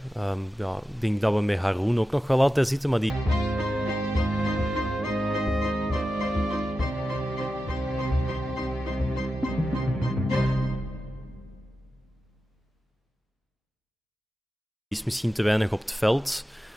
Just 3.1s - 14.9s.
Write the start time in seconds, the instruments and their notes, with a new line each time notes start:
Already playing: violin section G4
3.26 double bass section G#1, cello section G#2, trombone section D#3 G#3, french horn section C4 C5, viola section D#4 C5, violin section F4, trumpet C5, taiko
3.31 violin section C6
3.58 viola section D#4 C5, violin section D#4 C6
3.87 viola section D#4 C5, violin section G4 C6
4.15 double bass section G#1, cello section G#2, viola section D#4 C5, violin section F4 C6, trumpet C5, taiko
4.45 viola section D#4 C5, violin section C6
4.59 taiko
4.75 viola section D#4 C5, violin section C6
5.02 double bass section G#1, cello section G#2, violin section D#4 C6, viola section D#4 C5, trumpet D#5
5.32 violin section C4 C6, viola section D#4 C5
5.47 taiko
5.62 violin section D#4 C6, viola section D#4 C5
5.91 double bass section G#1, cello section G#2, viola section D#4 C5, violin section F4 C6, trumpet D5, taiko
6.20 viola section D#4 C5, violin section C6
6.36 taiko
6.50 viola section D#4 C5, violin section C6
6.79 double bass section C2, timpani C3, cello section C3, trombone section D#3 G3, french horn section C4 C5, viola section D#4 C5, violin section G4 C6, trumpet D5, taiko
6.87 timpani C3
6.95 timpani C3
7.02 timpani C3
7.09 viola section D#4 C5, violin section C6
7.38 timpani C3, viola section D#4 C5, violin section C6
7.47 timpani C3
7.55 timpani C3
7.62 timpani C3
7.67 double bass section C2, cello section C3, timpani C3, viola section D#4 C5, trumpet C5, violin section C6, taiko
7.77 timpani C3
7.98 timpani C3, viola section D#4 C5, violin section C6
8.07 timpani C3
8.11 timpani C3, taiko
8.21 timpani C3
8.28 timpani C3, viola section D#4 C5, violin section C6
8.37 timpani C3
8.45 timpani C3
8.52 double bass section C2, timpani C3, cello section C3
8.56 timpani C3, viola section D#4 C5, violin section C6
8.67 timpani C3
8.74 timpani C3
8.82 timpani C3, viola section D#4 C5
8.87 timpani C3, violin section C6
8.97 timpani C3, taiko
9.04 timpani C3
9.11 timpani C3
9.15 timpani C3, viola section D#4 C5, violin section C6
9.26 timpani C3
9.34 timpani C3
9.41 double bass section C2, timpani C3, cello section C3, viola section D#4 C5, violin section C6, taiko high
9.49 timpani C3
9.57 timpani C3, taiko mid
9.64 timpani C3
9.71 timpani C3, viola section D#4 C5, violin section C6, taiko high
9.79 timpani C3
9.87 timpani C3, taiko low-mid
9.95 timpani C3
10.02 timpani C3, viola section D#4 C5, violin section C6, taiko low-mid
10.09 timpani C3
10.17 timpani C3, taiko low
10.24 timpani C3
10.31 double bass section C2, cello section C3, timpani C3, trombone section D#3 G3, french horn section C4 C5, viola section D#4, violin section C5 C6, trumpet C5, impact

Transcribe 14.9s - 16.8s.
is misschien te weinig op het veld